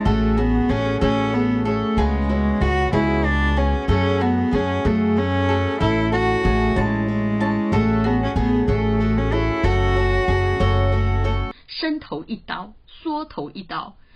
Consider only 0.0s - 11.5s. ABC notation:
X:1
M:6/8
L:1/16
Q:3/8=63
K:F#m
V:1 name="Mandolin"
A2 F2 G2 A4 A2 | G2 E2 F2 G4 G2 | A2 F2 G2 A4 A2 | A2 F2 G2 a4 a2 |
A2 F2 G2 A4 A2 | A2 F2 G2 A4 A2 |]
V:2 name="Cello"
A,2 B,2 C2 C2 B,2 A,2 | G,4 F2 E2 D2 C2 | C2 B,2 C2 A,2 C4 | E2 F4 G,6 |
A,2 B, C B,2 A,3 C E2 | F8- F2 z2 |]
V:3 name="Twelve-string acoustic guitar"
[A,CFG]2 [CFG]2 [A,CFG]2 [A,CFG]2 [A,CFG]2 [CFG]2 | [C,G,B,CF]2 [B,CF]2 [G,B,CF]2 [C,G,B,CF]2 [G,B,F]2 [B,CF]2 | [F,,C,F,A,FG]2 [F,A,FG]2 [F,A,FG]2 [F,,C,F,A,FG]2 [F,A,FG]2 [F,A,FG]2 | [A,,E,A,CEA]2 [A,CEA]2 [A,CEA]2 [A,,E,CE]2 [CE]2 [CE]2 |
[A,CFG]2 [CFG]2 [A,CFG]2 [A,CFG]2 [A,CFG]2 [CFG]2 | [F,,C,F,A,CF]2 [F,A,CF]2 [F,A,CF]2 [F,,C,F,A,CF]2 [F,A,CF]2 [F,A,CF]2 |]
V:4 name="Upright bass" clef=bass
A,,,4 A,,,2 A,,,6 | C,,4 C,,2 C,,6 | F,,4 F,,2 F,,6 | A,,,4 A,,,2 A,,,6 |
A,,,4 A,,,2 A,,,6 | F,,,4 F,,,2 F,,,6 |]